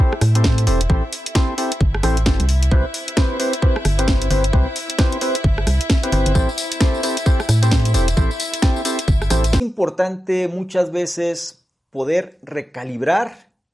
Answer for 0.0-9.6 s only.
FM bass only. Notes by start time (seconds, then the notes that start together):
0.21 A2
0.67 E1
0.90 A1
1.81 G1
2.03 A1
2.26 G1
2.40 C2
2.71 C2
3.85 G1
4.30 G1
4.53 C2
5.44 G1
5.67 C2
6.12 G1
6.26 G1
6.35 A1
7.49 A2
7.94 E1
8.17 A1
9.08 G1
9.31 A1
9.53 G1